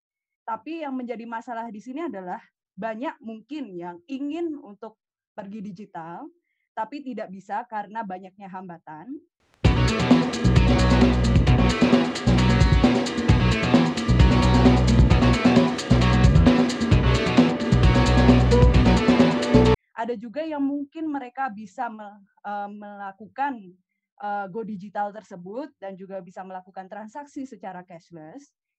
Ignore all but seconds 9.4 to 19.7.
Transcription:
9.65 B1 B2, kick, ride, shaker
9.77 B1 F#3
9.88 A3, ride, shaker
9.99 B2, ride, low conga, shaker
10.11 E3, snare, ride, shaker
10.22 shaker
10.33 ride, high conga, shaker
10.44 B1, low conga, shaker
10.56 F#3, kick, ride, shaker
10.68 F#3, snare, shaker
10.79 B1, ride, shaker
10.90 snare, shaker
11.01 B2, snare, ride, shaker
11.13 shaker
11.24 ride, high conga, shaker
11.36 kick, shaker
11.47 B1 B2, kick, ride, shaker
11.58 B1 F#3, snare, shaker
11.70 A3, ride, shaker
11.81 B2, snare, low conga, shaker
11.92 E3, snare, ride, shaker
12.04 shaker
12.15 ride, shaker
12.26 B1, snare, low conga, shaker
12.38 F#3, ride, shaker
12.49 F#3, high conga, shaker
12.61 kick, ride, shaker
12.72 kick, shaker
12.83 B2, snare, ride, shaker
12.95 snare, shaker
13.06 ride, shaker
13.18 high conga, shaker
13.29 B1 B2, kick, ride, shaker
13.40 B1 F#3
13.52 A3, ride, shaker
13.62 B2, ride, low conga, shaker
13.74 E3, snare, ride, shaker
13.86 shaker
13.97 ride, high conga, shaker
14.08 B1, low conga, shaker
14.20 F#3, kick, ride, shaker
14.31 F#3, snare, shaker
14.42 B1, ride, shaker
14.54 snare, shaker
14.65 B2, snare, ride, shaker
14.77 shaker
14.88 ride, high conga, shaker
14.99 kick, shaker
15.11 B1 B2, kick, ride, shaker
15.22 B1 F#3, snare, shaker
15.33 A3, ride, shaker
15.45 B2, snare, low conga, shaker
15.56 E3, snare, ride, shaker
15.68 shaker
15.78 ride, shaker
15.90 B1, snare, low conga, shaker
16.01 F#3, ride, shaker
16.13 F#3, high conga, shaker
16.24 kick, ride, shaker
16.35 E2, kick, shaker
16.46 E3, snare, ride, shaker
16.58 snare, shaker
16.69 ride, shaker
16.81 high conga, shaker
16.91 B1 B2 B3 F#4 A4 D5, kick, ride, shaker
17.04 B1 F#3
17.15 A3, ride, muted conga, shaker
17.26 B2, ride, low conga, shaker
17.37 E3, snare, ride, shaker
17.49 shaker
17.59 ride, high conga, shaker
17.72 B1, muted conga, low conga, shaker
17.83 F#3, kick, ride, shaker
17.95 F#3, snare, shaker
18.06 B1, ride, shaker
18.17 snare, shaker
18.28 B2, snare, ride, shaker
18.40 shaker
18.51 B4, ride, high conga, shaker
18.62 kick, shaker
18.74 B1 B2, kick, ride, shaker
18.86 B1 F#3, snare, shaker
18.97 A3, ride, muted conga, shaker
19.08 B2, snare, low conga, shaker
19.19 E3, snare, ride, shaker
19.31 shaker
19.42 ride, shaker
19.54 B1 A4, snare, muted conga, low conga, shaker
19.65 F#3 A4, ride, shaker

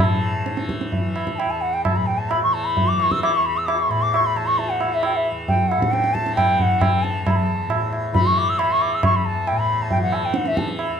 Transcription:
Already playing: E2 E3
0.00 A2 A5
0.46 E3, tabla te
0.57 tabla te
0.69 tabla ke
0.81 tabla te
0.92 tabla tin, tabla ge
0.96 E3
1.16 tabla na
1.27 tabla ke
1.35 G5 A5
1.40 tabla na
1.46 E2
1.50 A5
1.61 F#5
1.73 G5
1.84 A5, tabla na, tabla ge
1.96 A2 B5
2.06 G5
2.18 A5
2.30 B5, tabla na
2.43 E3 C#6
2.54 A5
2.65 B5
2.77 tabla tin, tabla ge
2.88 D6
2.93 E3
2.99 C#6, tabla na
3.11 E6, tabla ke
3.23 D6, tabla na
3.34 C#6
3.40 E2 C#6
3.46 B5
3.57 E6
3.66 D6, tabla na
3.79 C#6
3.89 A2 B5, tabla na
4.02 D6
4.13 C#6, tabla na
4.26 B5
4.35 E3 A5, tabla na
4.46 C#6
4.58 A5, tabla tin
4.70 F#5
4.81 E3, tabla na
4.94 E5
5.03 G5, tabla na
5.16 E5
5.31 E2
5.48 G5, tabla tin, tabla ge
5.69 F#5, tabla na
5.77 A2
5.82 tabla ke
5.92 G5, tabla te
6.04 tabla te
6.14 A5, tabla ke
6.23 E3, tabla te
6.36 G5, tabla na, tabla ge
6.58 F#5 G5, tabla ge
6.70 E3
6.81 G5, tabla na, tabla ge
7.03 A5, tabla te
7.19 E2
7.25 A5, tabla na, tabla ge
7.30 B5
7.36 A5
7.66 A2, tabla na
7.93 tabla na
8.12 E3 B5, tabla tin, tabla ge
8.26 C#6
8.37 D6, tabla na
8.49 E6
8.57 E3 B5, tabla na
8.72 C#6
8.81 D6, tabla na
8.94 E6
9.03 E2 C#6, tabla na, tabla ge
9.16 B5
9.25 A5
9.47 A2 G5, tabla na
9.58 B5
9.82 A5
9.90 G5, tabla tin, tabla ge
9.98 E3
10.03 F#5
10.12 A5, tabla na
10.25 G5
10.34 F#5, tabla te
10.44 E3 E5, tabla te
10.57 A5, tabla ke
10.68 tabla te
10.79 tabla na
10.89 E2

